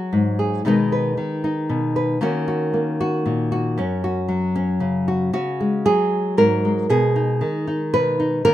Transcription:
0.00 0.62 F#3 medium
0.00 0.62 F#4 soft
0.00 0.38 G#4 soft
0.13 0.62 G#2 medium
0.39 0.62 G#4 soft
0.65 1.17 B2 medium
0.65 1.16 D#3 soft
0.65 2.21 G#3 medium
0.65 1.44 D#4 medium
0.65 0.91 B4 medium
0.92 1.95 B4 soft
1.17 2.20 D#3 medium
1.44 2.18 D#4 soft
1.69 2.18 B2 medium
1.96 2.18 B4 medium
2.21 3.76 D#3 medium
2.21 2.73 A#3 soft
2.21 3.78 C#4 medium
2.21 2.47 F#4 medium
2.48 3.00 F#4 soft
2.74 3.74 A#3 medium
3.01 3.51 F#4 medium
3.26 3.77 A#2 medium
3.52 4.04 F#4 medium
3.78 5.31 F#2 medium
3.78 4.54 C#4 medium
4.04 5.07 F#4 soft
4.28 5.30 F#3 medium
4.56 5.31 C#4 medium
4.80 5.30 C#3 soft
5.08 5.30 F#4 medium
5.33 5.85 C#3 medium
5.33 6.38 F#4 medium
5.60 6.64 G#3 soft
5.85 6.86 F#3 medium
5.85 6.37 G#4 medium
6.37 6.86 G#2 medium
6.37 6.90 A#4 medium
6.65 8.45 G#3 soft
6.89 7.41 B2 medium
6.89 7.93 G#4 medium
7.16 7.67 D#4 soft
7.41 8.44 D#3 medium
7.67 8.18 D#4 soft
7.94 8.42 B2 medium
7.94 8.44 B4 medium
8.20 8.42 D#4 soft
8.45 8.53 D#3 medium
8.45 8.53 A#3 soft
8.45 8.53 C#4 soft
8.45 8.53 A#4 loud

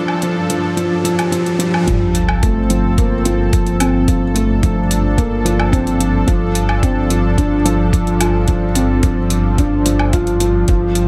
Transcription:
0.00 1.83 G2 medium
0.00 0.23 F3 medium
0.00 1.83 F3 medium
0.00 1.83 D4 medium
0.00 1.83 A4 loud
0.00 riser medium
0.08 low woodblock medium
0.22 0.48 F3 medium
0.22 closed hi-hat soft
0.50 0.75 F3 medium
0.50 closed hi-hat medium
0.77 1.02 F3 medium
0.77 closed hi-hat soft
0.77 swell medium
1.04 1.30 F3 medium
1.04 closed hi-hat medium
1.19 closed hi-hat soft
1.19 low woodblock medium
1.32 1.57 F3 medium
1.32 closed hi-hat soft
1.46 closed hi-hat soft
1.59 1.85 F3 medium
1.59 closed hi-hat medium
1.74 low woodblock medium
1.87 6.25 G1 medium
1.87 2.14 F3 loud
1.87 11.07 F3 medium
1.87 4.06 C4 medium
1.87 11.07 A4 medium
1.87 kick loud
1.87 closed hi-hat soft
1.87 sub drop medium
2.15 closed hi-hat medium
2.29 low woodblock medium
2.43 2.58 A3 medium
2.43 kick loud
2.43 closed hi-hat soft
2.70 2.96 F3 medium
2.70 closed hi-hat medium
2.98 3.14 A#3 medium
2.98 kick loud
2.98 closed hi-hat soft
3.25 3.51 F3 loud
3.25 closed hi-hat medium
3.53 kick loud
3.53 closed hi-hat soft
3.66 closed hi-hat soft
3.80 4.06 C4 medium
3.80 closed hi-hat medium
3.80 low woodblock medium
4.08 4.24 F3 medium
4.08 10.64 D4 medium
4.08 kick loud
4.08 closed hi-hat soft
4.35 4.61 A3 medium
4.35 closed hi-hat medium
4.63 4.79 F3 medium
4.63 kick loud
4.63 closed hi-hat soft
4.91 closed hi-hat medium
5.18 5.44 A#3 medium
5.18 kick loud
5.18 closed hi-hat soft
5.45 5.71 F3 loud
5.45 closed hi-hat medium
5.60 low woodblock medium
5.72 5.88 C4 loud
5.72 kick loud
5.72 closed hi-hat soft
5.87 closed hi-hat soft
6.00 6.26 F3 medium
6.00 closed hi-hat medium
6.27 10.66 G1 loud
6.27 6.54 F3 loud
6.27 kick loud
6.27 closed hi-hat soft
6.55 closed hi-hat medium
6.69 low woodblock medium
6.83 6.99 C4 medium
6.83 kick loud
6.83 closed hi-hat soft
7.10 7.36 F3 medium
7.10 closed hi-hat medium
7.38 7.53 D4 medium
7.38 kick loud
7.38 closed hi-hat soft
7.65 7.92 F3 loud
7.65 closed hi-hat medium
7.93 kick loud
7.93 closed hi-hat soft
8.07 closed hi-hat soft
8.20 8.47 F4 medium
8.20 closed hi-hat medium
8.20 low woodblock medium
8.48 8.64 F3 medium
8.48 kick loud
8.48 closed hi-hat soft
8.75 9.02 C4 medium
8.75 closed hi-hat medium
9.03 9.19 F3 medium
9.03 kick loud
9.03 closed hi-hat soft
9.30 closed hi-hat medium
9.58 9.85 D4 medium
9.58 kick loud
9.58 closed hi-hat soft
9.86 10.12 F3 medium
9.86 closed hi-hat medium
9.99 low woodblock medium
10.13 10.39 F4 loud
10.13 kick loud
10.13 closed hi-hat soft
10.27 closed hi-hat soft
10.40 10.67 F3 medium
10.40 closed hi-hat medium
10.68 11.07 G1 medium
10.68 10.95 F3 loud
10.68 11.07 C4 medium
10.68 kick loud
10.68 closed hi-hat soft
10.95 closed hi-hat medium

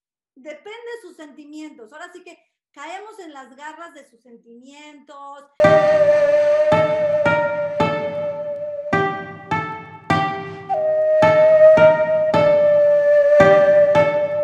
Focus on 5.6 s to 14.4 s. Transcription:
5.60 6.71 A4 medium
5.60 5.93 D#5 medium
5.64 7.68 G4 medium
5.93 6.60 D5 medium
6.60 7.00 D#5 medium
6.72 7.32 A4 medium
7.00 8.93 D5 medium
7.26 7.86 A#4 medium
7.80 9.51 A4 soft
8.93 10.10 G4 soft
9.51 11.22 A4 soft
10.10 12.14 G4 medium
10.69 10.75 G5 medium
10.74 12.30 D#5 medium
11.22 11.83 A4 medium
11.77 12.40 A#4 medium
12.33 13.94 A4 medium
12.33 14.44 D5 medium
13.40 14.44 G4 medium
13.95 14.44 A4 medium

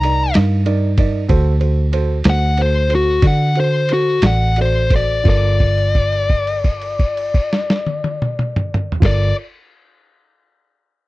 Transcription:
0.00 0.32 C2 medium
0.00 0.27 D#4 medium
0.00 0.36 A#5 loud
0.00 ride medium
0.05 0.28 A#4 medium
0.05 0.28 D5 medium
0.34 1.26 G2 medium
0.34 0.59 D#4 medium
0.34 0.59 A#4 medium
0.34 0.59 F5 medium
0.34 snare loud
0.34 ride medium
0.66 0.90 D#4 medium
0.66 0.90 A#4 medium
0.66 0.90 D5 medium
0.66 ride medium
0.98 1.21 D#4 medium
0.98 1.22 A#4 medium
0.98 1.22 D5 medium
0.98 kick medium
0.98 ride medium
1.29 2.21 D2 loud
1.29 1.53 F#4 medium
1.29 1.53 A4 medium
1.29 1.53 C5 medium
1.29 kick loud
1.29 ride medium
1.60 1.84 F#4 medium
1.60 1.85 A4 medium
1.60 1.85 C5 medium
1.60 ride medium
1.92 2.16 F#4 medium
1.92 2.17 A4 medium
1.92 2.17 C5 medium
1.92 ride medium
2.24 3.19 D2 loud
2.24 2.49 F#4 medium
2.24 2.49 A4 medium
2.24 2.50 C5 medium
2.24 snare loud
2.24 ride medium
2.30 2.59 F#5 loud
2.57 2.82 F#4 medium
2.57 2.82 A4 medium
2.57 2.82 C5 medium
2.57 ride medium
2.62 2.91 C5 medium
2.89 3.14 F#4 medium
2.89 3.14 A4 medium
2.89 3.14 C5 medium
2.89 ride medium
2.95 3.24 F#4 medium
3.22 4.18 D3 medium
3.22 3.47 F#4 medium
3.22 3.47 A4 soft
3.22 3.47 D5 medium
3.22 kick loud
3.22 snare soft
3.22 ride medium
3.27 3.57 F#5 medium
3.55 3.80 F#4 medium
3.55 3.81 A4 medium
3.55 3.81 C5 medium
3.55 ride medium
3.60 3.90 C5 medium
3.89 4.14 F#4 medium
3.89 4.15 A4 soft
3.89 4.15 C5 medium
3.89 ride medium
3.93 4.24 F#4 medium
4.22 5.21 A1 medium
4.22 4.48 F#4 soft
4.22 4.48 A4 soft
4.22 4.48 D5 medium
4.22 snare loud
4.22 ride medium
4.27 4.57 F#5 medium
4.56 4.82 F#4 medium
4.56 4.82 A4 soft
4.56 4.83 D5 medium
4.56 ride medium
4.62 4.92 C5 medium
4.90 5.17 F#4 medium
4.90 5.17 A4 soft
4.90 5.17 C5 medium
4.90 kick medium
4.90 ride medium
4.96 5.27 D5 medium
5.24 8.90 G1 medium
5.24 8.89 F4 medium
5.24 8.90 A4 medium
5.24 kick loud
5.24 crash medium
5.28 8.91 A#4 medium
5.28 8.92 D5 loud
5.60 kick medium
5.60 crash soft
5.78 crash soft
5.95 kick medium
5.95 crash soft
6.12 crash soft
6.29 kick medium
6.29 crash soft
6.47 crash medium
6.64 kick medium
6.64 crash medium
6.81 crash medium
6.99 kick medium
6.99 crash soft
7.17 crash medium
7.34 kick medium
7.34 crash medium
7.53 snare medium
7.70 snare medium
7.87 high tom medium
8.04 high tom medium
8.22 mid tom medium
8.39 mid tom medium
8.56 mid tom loud
8.74 mid tom loud
8.92 floor tom medium
9.00 9.31 G1 medium
9.00 9.30 F4 medium
9.00 9.31 A4 medium
9.00 9.32 A#4 medium
9.00 kick loud
9.00 snare loud
9.00 crash loud
9.06 9.35 D5 loud

